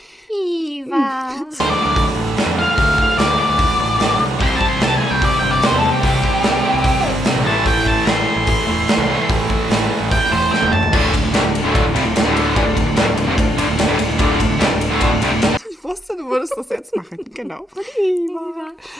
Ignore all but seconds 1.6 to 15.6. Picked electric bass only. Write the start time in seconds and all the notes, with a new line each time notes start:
Already playing: D2
1.85 D2
2.16 A1
2.46 F2
2.78 D2
3.19 D2
3.49 D2
3.79 A1
3.99 A1
4.19 C2
4.41 C2
4.80 C2
5.11 C2
5.42 G1
5.72 E2
6.03 C2
6.43 C2
6.74 C2
7.04 G1
7.35 A#1
7.45 A1
8.06 A1
8.36 A1
8.67 E1
8.98 C2
9.29 A1
9.70 A1
10.00 A1
10.31 E1
10.62 E1
10.93 D1
11.14 D1
11.23 D1
11.33 C2
11.44 D1
11.64 D1
11.84 D1
11.95 C2
12.05 D1
12.15 D1
12.26 D1
12.56 A1
12.66 D1
12.77 D1
12.86 D1
12.96 D1
13.06 D1
13.17 D1
13.27 F1
13.38 D1
13.57 G1
13.68 D1
13.79 D1
13.89 D1
13.99 D1
14.09 D1
14.19 D1
14.40 D1
14.50 D1
14.60 C2
14.70 D1
14.91 D1
15.11 D1
15.22 C2
15.32 D1
15.42 D1
15.52 D1